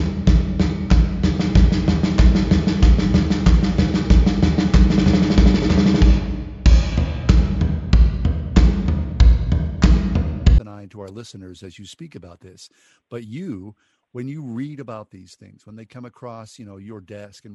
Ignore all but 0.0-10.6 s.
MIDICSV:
0, 0, Header, 1, 2, 480
1, 0, Start_track
1, 0, Tempo, 636943
1, 1170, Time_signature, 4, 2, 24, 8
1, 7976, End_track
2, 0, Start_track
2, 0, Title_t, "Drums"
2, 206, Note_on_c, 9, 36, 96
2, 206, Note_on_c, 9, 38, 96
2, 206, Note_on_c, 9, 43, 88
2, 281, Note_off_c, 9, 36, 0
2, 282, Note_off_c, 9, 38, 0
2, 282, Note_off_c, 9, 43, 0
2, 449, Note_on_c, 9, 38, 91
2, 449, Note_on_c, 9, 43, 77
2, 524, Note_off_c, 9, 38, 0
2, 524, Note_off_c, 9, 43, 0
2, 686, Note_on_c, 9, 39, 89
2, 688, Note_on_c, 9, 36, 109
2, 688, Note_on_c, 9, 38, 96
2, 688, Note_on_c, 9, 43, 84
2, 761, Note_off_c, 9, 39, 0
2, 763, Note_off_c, 9, 36, 0
2, 763, Note_off_c, 9, 38, 0
2, 763, Note_off_c, 9, 43, 0
2, 930, Note_on_c, 9, 38, 93
2, 930, Note_on_c, 9, 43, 80
2, 1006, Note_off_c, 9, 38, 0
2, 1006, Note_off_c, 9, 43, 0
2, 1051, Note_on_c, 9, 38, 92
2, 1126, Note_off_c, 9, 38, 0
2, 1171, Note_on_c, 9, 36, 106
2, 1173, Note_on_c, 9, 38, 91
2, 1173, Note_on_c, 9, 43, 85
2, 1246, Note_off_c, 9, 36, 0
2, 1248, Note_off_c, 9, 38, 0
2, 1248, Note_off_c, 9, 43, 0
2, 1294, Note_on_c, 9, 38, 88
2, 1369, Note_off_c, 9, 38, 0
2, 1416, Note_on_c, 9, 38, 89
2, 1416, Note_on_c, 9, 43, 81
2, 1491, Note_off_c, 9, 38, 0
2, 1491, Note_off_c, 9, 43, 0
2, 1532, Note_on_c, 9, 38, 101
2, 1607, Note_off_c, 9, 38, 0
2, 1648, Note_on_c, 9, 39, 85
2, 1649, Note_on_c, 9, 38, 100
2, 1649, Note_on_c, 9, 43, 80
2, 1650, Note_on_c, 9, 36, 112
2, 1724, Note_off_c, 9, 38, 0
2, 1724, Note_off_c, 9, 39, 0
2, 1724, Note_off_c, 9, 43, 0
2, 1725, Note_off_c, 9, 36, 0
2, 1770, Note_on_c, 9, 38, 99
2, 1846, Note_off_c, 9, 38, 0
2, 1892, Note_on_c, 9, 38, 105
2, 1892, Note_on_c, 9, 43, 84
2, 1967, Note_off_c, 9, 38, 0
2, 1967, Note_off_c, 9, 43, 0
2, 2011, Note_on_c, 9, 38, 92
2, 2087, Note_off_c, 9, 38, 0
2, 2128, Note_on_c, 9, 38, 100
2, 2128, Note_on_c, 9, 43, 77
2, 2130, Note_on_c, 9, 36, 109
2, 2204, Note_off_c, 9, 38, 0
2, 2204, Note_off_c, 9, 43, 0
2, 2205, Note_off_c, 9, 36, 0
2, 2249, Note_on_c, 9, 38, 97
2, 2324, Note_off_c, 9, 38, 0
2, 2367, Note_on_c, 9, 38, 98
2, 2367, Note_on_c, 9, 43, 80
2, 2442, Note_off_c, 9, 38, 0
2, 2442, Note_off_c, 9, 43, 0
2, 2490, Note_on_c, 9, 38, 93
2, 2565, Note_off_c, 9, 38, 0
2, 2611, Note_on_c, 9, 36, 109
2, 2611, Note_on_c, 9, 38, 105
2, 2611, Note_on_c, 9, 43, 95
2, 2614, Note_on_c, 9, 39, 101
2, 2686, Note_off_c, 9, 36, 0
2, 2687, Note_off_c, 9, 38, 0
2, 2687, Note_off_c, 9, 43, 0
2, 2689, Note_off_c, 9, 39, 0
2, 2733, Note_on_c, 9, 38, 97
2, 2808, Note_off_c, 9, 38, 0
2, 2851, Note_on_c, 9, 38, 105
2, 2851, Note_on_c, 9, 43, 85
2, 2926, Note_off_c, 9, 38, 0
2, 2926, Note_off_c, 9, 43, 0
2, 2969, Note_on_c, 9, 38, 101
2, 3044, Note_off_c, 9, 38, 0
2, 3091, Note_on_c, 9, 36, 102
2, 3091, Note_on_c, 9, 38, 107
2, 3091, Note_on_c, 9, 43, 87
2, 3166, Note_off_c, 9, 38, 0
2, 3166, Note_off_c, 9, 43, 0
2, 3167, Note_off_c, 9, 36, 0
2, 3213, Note_on_c, 9, 38, 109
2, 3289, Note_off_c, 9, 38, 0
2, 3335, Note_on_c, 9, 38, 110
2, 3335, Note_on_c, 9, 43, 81
2, 3410, Note_off_c, 9, 38, 0
2, 3410, Note_off_c, 9, 43, 0
2, 3452, Note_on_c, 9, 38, 107
2, 3527, Note_off_c, 9, 38, 0
2, 3572, Note_on_c, 9, 36, 104
2, 3573, Note_on_c, 9, 38, 111
2, 3573, Note_on_c, 9, 43, 82
2, 3574, Note_on_c, 9, 39, 96
2, 3648, Note_off_c, 9, 36, 0
2, 3648, Note_off_c, 9, 38, 0
2, 3648, Note_off_c, 9, 43, 0
2, 3649, Note_off_c, 9, 39, 0
2, 3693, Note_on_c, 9, 38, 106
2, 3752, Note_off_c, 9, 38, 0
2, 3752, Note_on_c, 9, 38, 114
2, 3812, Note_off_c, 9, 38, 0
2, 3812, Note_on_c, 9, 38, 111
2, 3812, Note_on_c, 9, 43, 87
2, 3869, Note_off_c, 9, 38, 0
2, 3869, Note_on_c, 9, 38, 114
2, 3888, Note_off_c, 9, 43, 0
2, 3933, Note_off_c, 9, 38, 0
2, 3933, Note_on_c, 9, 38, 100
2, 3995, Note_off_c, 9, 38, 0
2, 3995, Note_on_c, 9, 38, 108
2, 4052, Note_off_c, 9, 38, 0
2, 4052, Note_on_c, 9, 38, 110
2, 4052, Note_on_c, 9, 43, 92
2, 4053, Note_on_c, 9, 36, 108
2, 4113, Note_off_c, 9, 38, 0
2, 4113, Note_on_c, 9, 38, 111
2, 4128, Note_off_c, 9, 36, 0
2, 4128, Note_off_c, 9, 43, 0
2, 4176, Note_off_c, 9, 38, 0
2, 4176, Note_on_c, 9, 38, 116
2, 4234, Note_off_c, 9, 38, 0
2, 4234, Note_on_c, 9, 38, 108
2, 4296, Note_off_c, 9, 38, 0
2, 4296, Note_on_c, 9, 38, 101
2, 4296, Note_on_c, 9, 43, 90
2, 4297, Note_on_c, 9, 39, 71
2, 4353, Note_off_c, 9, 38, 0
2, 4353, Note_on_c, 9, 38, 104
2, 4371, Note_off_c, 9, 43, 0
2, 4372, Note_off_c, 9, 39, 0
2, 4414, Note_off_c, 9, 38, 0
2, 4414, Note_on_c, 9, 38, 106
2, 4479, Note_off_c, 9, 38, 0
2, 4479, Note_on_c, 9, 38, 108
2, 4534, Note_on_c, 9, 49, 94
2, 4535, Note_on_c, 9, 36, 106
2, 4554, Note_off_c, 9, 38, 0
2, 4610, Note_off_c, 9, 49, 0
2, 4611, Note_off_c, 9, 36, 0
2, 5017, Note_on_c, 9, 36, 117
2, 5017, Note_on_c, 9, 43, 90
2, 5017, Note_on_c, 9, 49, 109
2, 5093, Note_off_c, 9, 36, 0
2, 5093, Note_off_c, 9, 43, 0
2, 5093, Note_off_c, 9, 49, 0
2, 5256, Note_on_c, 9, 43, 87
2, 5332, Note_off_c, 9, 43, 0
2, 5495, Note_on_c, 9, 38, 108
2, 5495, Note_on_c, 9, 43, 97
2, 5497, Note_on_c, 9, 36, 119
2, 5498, Note_on_c, 9, 39, 94
2, 5570, Note_off_c, 9, 38, 0
2, 5570, Note_off_c, 9, 43, 0
2, 5573, Note_off_c, 9, 36, 0
2, 5574, Note_off_c, 9, 39, 0
2, 5735, Note_on_c, 9, 43, 96
2, 5811, Note_off_c, 9, 43, 0
2, 5977, Note_on_c, 9, 36, 116
2, 5978, Note_on_c, 9, 43, 84
2, 6052, Note_off_c, 9, 36, 0
2, 6053, Note_off_c, 9, 43, 0
2, 6216, Note_on_c, 9, 43, 94
2, 6292, Note_off_c, 9, 43, 0
2, 6456, Note_on_c, 9, 36, 118
2, 6456, Note_on_c, 9, 38, 121
2, 6456, Note_on_c, 9, 43, 92
2, 6457, Note_on_c, 9, 39, 96
2, 6531, Note_off_c, 9, 38, 0
2, 6531, Note_off_c, 9, 43, 0
2, 6532, Note_off_c, 9, 36, 0
2, 6532, Note_off_c, 9, 39, 0
2, 6693, Note_on_c, 9, 43, 87
2, 6768, Note_off_c, 9, 43, 0
2, 6933, Note_on_c, 9, 43, 97
2, 6934, Note_on_c, 9, 36, 122
2, 7009, Note_off_c, 9, 36, 0
2, 7009, Note_off_c, 9, 43, 0
2, 7172, Note_on_c, 9, 43, 88
2, 7248, Note_off_c, 9, 43, 0
2, 7408, Note_on_c, 9, 39, 101
2, 7412, Note_on_c, 9, 36, 127
2, 7412, Note_on_c, 9, 38, 120
2, 7412, Note_on_c, 9, 43, 96
2, 7483, Note_off_c, 9, 39, 0
2, 7487, Note_off_c, 9, 38, 0
2, 7487, Note_off_c, 9, 43, 0
2, 7488, Note_off_c, 9, 36, 0
2, 7651, Note_on_c, 9, 43, 95
2, 7727, Note_off_c, 9, 43, 0
2, 7886, Note_on_c, 9, 43, 89
2, 7889, Note_on_c, 9, 36, 121
2, 7961, Note_off_c, 9, 43, 0
2, 7964, Note_off_c, 9, 36, 0
2, 7976, End_track
0, 0, End_of_file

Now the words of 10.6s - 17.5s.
and I, and to our listeners as you speak about this. But you, when you read about these things, when they come across, you know, your desk and